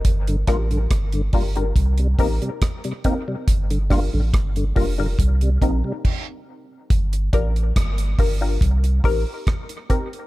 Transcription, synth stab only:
X:1
M:4/4
L:1/16
Q:1/4=70
K:Gm
V:1 name="Synth stab"
z2 [DFGB] z3 [DFGB] [DFGB] z2 [CEGB] z3 [CEGB] z | z2 [DFGB] z3 [DFGB] [DFGB] z2 [CEGB] z4 z | z2 [DFGB] z3 [DFGB] [DFGB] z2 [CEGB] z3 [CEGB] z |]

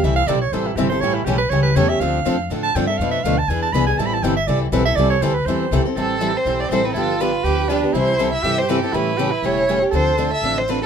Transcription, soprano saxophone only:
X:1
M:4/4
L:1/8
Q:"Swing" 1/4=243
K:Am
V:1 name="Soprano saxophone"
e f d ^c =c E G c | ^c E G B c B c e | f4 z a g e | f e f a ^g a b g |
(3a b a g e d G B e | d ^c =c B c3 z | C8 | F4 G2 D2 |
E4 G4 | E2 G E4 z | A6 z2 |]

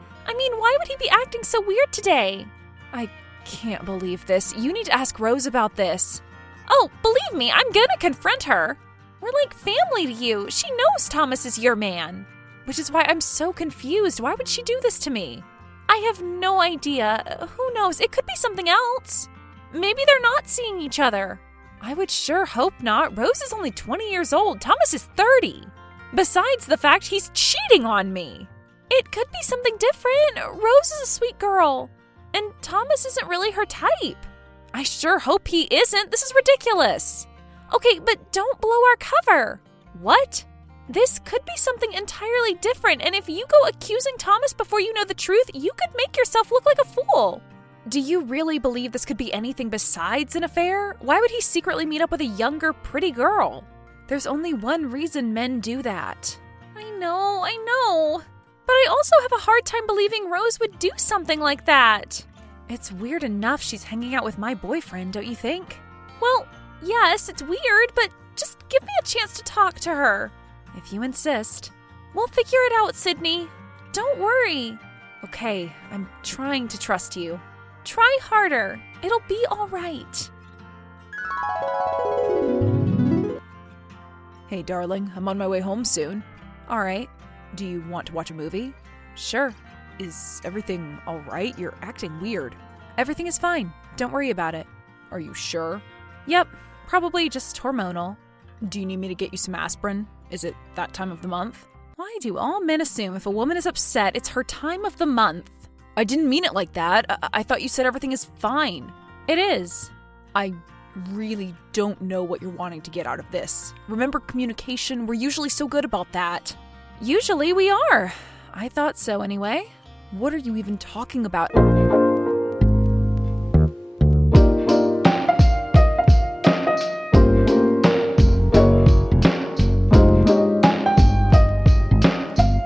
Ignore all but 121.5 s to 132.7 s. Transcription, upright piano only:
X:1
M:4/4
L:1/16
Q:"Swing 16ths" 1/4=86
K:Fm
V:1 name="Upright piano"
c4 B4 z8 | z4 g f3 e f3 e e3 | c4 B4 z8 | z4 a g3 e6 f2 |]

